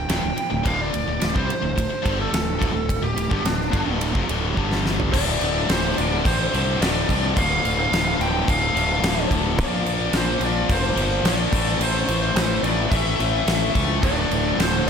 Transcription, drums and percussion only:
0.09 snare loud
0.09 ride medium
0.38 ride medium
0.66 kick loud
0.66 ride medium
0.94 ride medium
1.22 snare loud
1.22 ride medium
1.36 kick loud
1.50 ride medium
1.78 kick medium
1.78 ride medium
2.06 kick loud
2.06 ride medium
2.34 snare loud
2.34 ride loud
2.62 kick loud
2.62 ride medium
2.89 kick loud
2.89 ride medium
3.18 ride medium
3.31 kick loud
3.45 snare loud
3.45 ride loud
3.61 snare soft
3.73 kick loud
3.73 ride medium
4.01 ride medium
4.15 kick loud
4.29 ride medium
4.57 kick medium
4.72 snare medium
4.86 snare medium
5.00 floor tom medium
5.14 kick loud
5.14 crash loud
5.14 crash medium
5.41 crash medium
5.69 snare loud
5.69 crash medium
5.98 crash medium
6.25 kick loud
6.25 crash medium
6.54 crash medium
6.82 snare loud
6.82 crash medium
7.09 kick medium
7.09 crash medium
7.37 kick loud
7.37 crash medium
7.65 crash medium
7.93 snare loud
7.93 crash medium
8.21 crash medium
8.48 kick loud
8.48 crash medium
8.77 crash medium
9.04 snare loud
9.04 crash medium
9.31 kick medium
9.31 crash medium
9.59 kick loud
9.59 crash medium
9.86 crash medium
10.13 snare loud
10.13 crash medium
10.41 crash medium
10.70 kick loud
10.70 crash medium
10.97 crash medium
11.25 snare loud
11.25 crash medium
11.53 kick loud
11.53 crash loud
11.81 crash medium
12.09 crash medium
12.36 snare loud
12.36 crash medium
12.64 crash medium
12.92 kick loud
12.92 crash medium
13.20 crash medium
13.48 snare loud
13.48 crash medium
13.75 kick medium
13.75 crash medium
14.03 kick loud
14.03 crash medium
14.31 crash medium
14.60 snare loud
14.60 crash medium

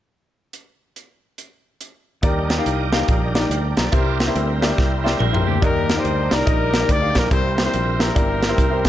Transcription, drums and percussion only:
0.53 closed hi-hat medium
0.96 closed hi-hat soft
1.38 closed hi-hat medium
1.81 closed hi-hat medium
2.23 kick loud
2.23 closed hi-hat medium
2.50 snare medium
2.50 closed hi-hat medium
2.66 closed hi-hat medium
2.93 snare loud
2.93 closed hi-hat medium
3.08 kick medium
3.08 closed hi-hat medium
3.35 snare medium
3.35 closed hi-hat medium
3.51 closed hi-hat medium
3.77 snare medium
3.77 closed hi-hat medium
3.92 kick loud
3.92 closed hi-hat medium
4.20 snare loud
4.20 closed hi-hat medium
4.36 closed hi-hat medium
4.62 snare loud
4.62 closed hi-hat medium
4.78 kick medium
4.78 snare medium
5.06 snare medium
5.20 mid tom medium
5.34 floor tom medium
5.62 kick medium
5.62 closed hi-hat medium
5.89 snare medium
5.89 closed hi-hat medium
6.05 closed hi-hat medium
6.31 snare medium
6.31 closed hi-hat medium
6.47 kick loud
6.47 closed hi-hat medium
6.74 snare loud
6.74 closed hi-hat medium
6.89 kick medium
6.89 closed hi-hat medium
7.15 kick medium
7.15 snare medium
7.15 closed hi-hat medium
7.31 kick loud
7.31 closed hi-hat medium
7.58 snare medium
7.58 closed hi-hat medium
7.74 closed hi-hat medium
8.00 snare loud
8.00 closed hi-hat medium
8.16 kick loud
8.16 closed hi-hat medium
8.43 snare loud
8.43 closed hi-hat medium
8.58 kick medium
8.58 closed hi-hat medium
8.85 kick medium
8.85 snare loud
8.85 closed hi-hat medium

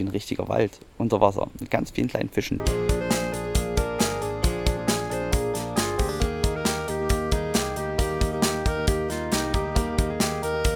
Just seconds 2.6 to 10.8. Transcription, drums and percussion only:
2.67 kick medium
2.67 closed hi-hat medium
2.89 kick medium
2.89 closed hi-hat medium
3.11 snare loud
3.11 closed hi-hat loud
3.34 closed hi-hat medium
3.55 kick loud
3.55 closed hi-hat loud
3.77 kick medium
3.77 closed hi-hat medium
4.00 snare loud
4.00 closed hi-hat medium
4.22 closed hi-hat medium
4.44 kick loud
4.44 closed hi-hat medium
4.66 kick loud
4.66 closed hi-hat medium
4.88 snare loud
4.88 closed hi-hat loud
5.11 closed hi-hat medium
5.33 kick loud
5.33 closed hi-hat loud
5.55 snare soft
5.55 closed hi-hat medium
5.77 snare loud
5.77 closed hi-hat loud
5.99 kick medium
5.99 open hi-hat medium
6.22 kick medium
6.22 closed hi-hat medium
6.44 kick loud
6.44 closed hi-hat medium
6.65 snare loud
6.65 closed hi-hat loud
6.88 closed hi-hat medium
7.09 kick loud
7.09 closed hi-hat loud
7.31 kick medium
7.31 closed hi-hat medium
7.54 snare loud
7.54 closed hi-hat medium
7.76 closed hi-hat medium
7.99 kick medium
7.99 closed hi-hat medium
8.21 kick medium
8.21 closed hi-hat medium
8.42 snare loud
8.42 closed hi-hat loud
8.66 kick medium
8.66 closed hi-hat medium
8.87 kick loud
8.87 closed hi-hat loud
9.10 snare soft
9.10 closed hi-hat medium
9.32 snare loud
9.32 closed hi-hat medium
9.54 kick medium
9.54 closed hi-hat medium
9.76 kick loud
9.76 closed hi-hat medium
9.98 kick loud
9.98 closed hi-hat medium
10.20 snare loud
10.20 closed hi-hat loud
10.43 closed hi-hat medium
10.64 kick loud
10.64 closed hi-hat loud

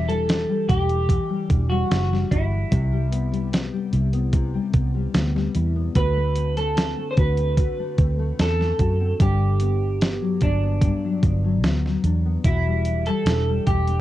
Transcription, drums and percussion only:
0.09 closed hi-hat soft
0.29 snare medium
0.29 closed hi-hat medium
0.69 kick medium
0.69 closed hi-hat medium
0.89 closed hi-hat soft
1.09 kick medium
1.09 closed hi-hat medium
1.50 kick medium
1.50 closed hi-hat medium
1.91 snare loud
1.91 closed hi-hat medium
2.13 snare soft
2.31 kick medium
2.31 closed hi-hat medium
2.72 kick loud
2.72 closed hi-hat loud
3.12 closed hi-hat medium
3.34 closed hi-hat soft
3.53 snare medium
3.53 closed hi-hat medium
3.93 closed hi-hat medium
4.13 closed hi-hat soft
4.33 kick medium
4.33 closed hi-hat medium
4.74 kick medium
4.74 closed hi-hat medium
5.15 snare medium
5.15 closed hi-hat medium
5.37 snare soft
5.55 closed hi-hat medium
5.95 kick loud
5.95 closed hi-hat medium
6.36 closed hi-hat medium
6.57 closed hi-hat soft
6.77 snare medium
6.77 closed hi-hat medium
7.17 kick medium
7.17 closed hi-hat medium
7.37 closed hi-hat soft
7.57 kick medium
7.57 closed hi-hat medium
7.98 kick medium
7.98 closed hi-hat medium
8.39 snare medium
8.39 closed hi-hat medium
8.61 snare soft
8.79 kick medium
8.79 closed hi-hat medium
9.20 kick loud
9.20 closed hi-hat medium
9.60 closed hi-hat medium
10.02 snare loud
10.02 closed hi-hat medium
10.41 kick medium
10.41 closed hi-hat medium
10.82 kick medium
10.82 closed hi-hat medium
11.23 kick medium
11.23 closed hi-hat medium
11.64 snare medium
11.64 closed hi-hat medium
11.86 snare soft
12.04 closed hi-hat medium
12.45 kick loud
12.45 closed hi-hat loud
12.85 closed hi-hat medium
13.06 closed hi-hat soft
13.26 snare medium
13.26 closed hi-hat medium
13.67 kick medium
13.67 closed hi-hat medium
13.87 closed hi-hat soft

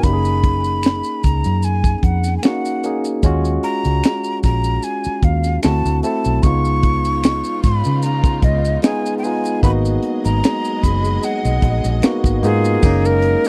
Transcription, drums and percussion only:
0.03 kick medium
0.03 closed hi-hat medium
0.03 maracas medium
0.25 closed hi-hat soft
0.25 maracas soft
0.44 kick medium
0.44 closed hi-hat medium
0.64 closed hi-hat soft
0.64 maracas soft
0.83 finger snap medium
0.83 snare loud
0.83 closed hi-hat medium
0.83 maracas medium
1.04 closed hi-hat soft
1.04 maracas soft
1.24 kick medium
1.24 closed hi-hat medium
1.24 maracas soft
1.44 closed hi-hat soft
1.44 maracas soft
1.63 closed hi-hat medium
1.63 maracas soft
1.84 kick medium
1.84 closed hi-hat soft
1.84 maracas soft
2.03 kick medium
2.03 closed hi-hat medium
2.24 snare soft
2.24 closed hi-hat soft
2.24 maracas soft
2.43 finger snap medium
2.43 snare loud
2.43 closed hi-hat medium
2.43 maracas medium
2.65 closed hi-hat soft
2.65 maracas soft
2.83 closed hi-hat medium
2.83 maracas soft
3.04 closed hi-hat soft
3.04 maracas soft
3.23 kick medium
3.23 closed hi-hat medium
3.23 maracas medium
3.45 closed hi-hat soft
3.45 maracas soft
3.63 closed hi-hat medium
3.85 closed hi-hat medium
3.85 maracas soft
4.04 finger snap medium
4.04 snare medium
4.04 closed hi-hat medium
4.04 maracas medium
4.24 closed hi-hat soft
4.24 maracas soft
4.43 kick medium
4.43 snare soft
4.43 closed hi-hat medium
4.43 maracas soft
4.64 closed hi-hat soft
4.64 maracas soft
4.83 closed hi-hat medium
4.83 maracas medium
5.04 closed hi-hat soft
5.04 maracas soft
5.23 kick medium
5.23 closed hi-hat medium
5.44 snare soft
5.44 closed hi-hat soft
5.44 maracas soft
5.63 finger snap medium
5.63 snare loud
5.63 closed hi-hat medium
5.63 maracas medium
5.86 closed hi-hat soft
5.86 maracas soft
6.03 closed hi-hat medium
6.03 maracas soft
6.24 closed hi-hat soft
6.24 maracas soft
6.43 kick medium
6.43 closed hi-hat medium
6.43 maracas medium
6.65 closed hi-hat soft
6.65 maracas soft
6.83 kick medium
6.83 closed hi-hat medium
7.05 closed hi-hat soft
7.05 maracas soft
7.24 finger snap medium
7.24 snare loud
7.24 closed hi-hat medium
7.24 maracas medium
7.44 closed hi-hat soft
7.44 maracas soft
7.64 kick medium
7.64 closed hi-hat medium
7.64 maracas soft
7.84 closed hi-hat soft
7.84 maracas soft
8.02 closed hi-hat medium
8.02 maracas medium
8.24 kick loud
8.24 closed hi-hat soft
8.24 maracas soft
8.42 kick medium
8.42 closed hi-hat medium
8.65 snare soft
8.65 closed hi-hat soft
8.65 maracas soft
8.82 finger snap medium
8.82 snare loud
8.82 closed hi-hat medium
8.82 maracas medium
9.06 closed hi-hat soft
9.06 maracas medium
9.23 open hi-hat soft
9.23 maracas soft
9.44 closed hi-hat soft
9.44 maracas soft
9.63 kick medium
9.63 closed hi-hat medium
9.63 maracas medium
9.85 closed hi-hat soft
9.85 maracas soft
10.02 closed hi-hat medium
10.25 closed hi-hat medium
10.25 maracas soft
10.44 finger snap medium
10.44 snare loud
10.44 closed hi-hat medium
10.44 maracas medium
10.65 closed hi-hat soft
10.65 maracas soft
10.83 kick medium
10.83 snare soft
10.83 closed hi-hat medium
10.83 maracas soft
11.05 closed hi-hat soft
11.05 maracas soft
11.23 closed hi-hat medium
11.23 maracas medium
11.45 closed hi-hat soft
11.45 maracas soft
11.62 kick medium
11.62 closed hi-hat medium
11.84 snare soft
11.84 closed hi-hat medium
11.84 maracas soft
12.02 finger snap medium
12.02 snare loud
12.02 closed hi-hat medium
12.02 maracas medium
12.24 kick medium
12.24 closed hi-hat soft
12.24 maracas medium
12.43 closed hi-hat medium
12.43 maracas soft
12.64 closed hi-hat soft
12.64 maracas medium
12.83 kick loud
12.83 crash medium
12.83 maracas medium
13.05 maracas soft
13.22 closed hi-hat medium
13.44 closed hi-hat medium
13.44 maracas soft

